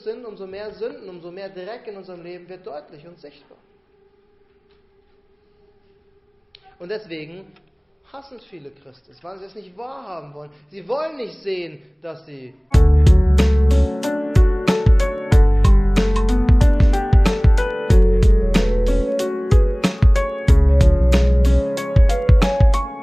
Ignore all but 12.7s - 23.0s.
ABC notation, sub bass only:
X:1
M:4/4
L:1/16
Q:"Swing 16ths" 1/4=93
K:F#m
V:1 name="Sub bass" clef=bass
D,,3 C,,4 z8 z | =G,,,3 F,,,4 z8 z | F,,,3 E,,,4 z8 z | C,,3 B,,,4 z8 z |]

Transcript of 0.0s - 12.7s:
sind, umso mehr Sünden, umso mehr Dreck in unserem Leben wird deutlich und sichtbar. Und deswegen hassen viele Christus, weil sie es nicht wahrhaben wollen. Sie wollen nicht sehen, dass sie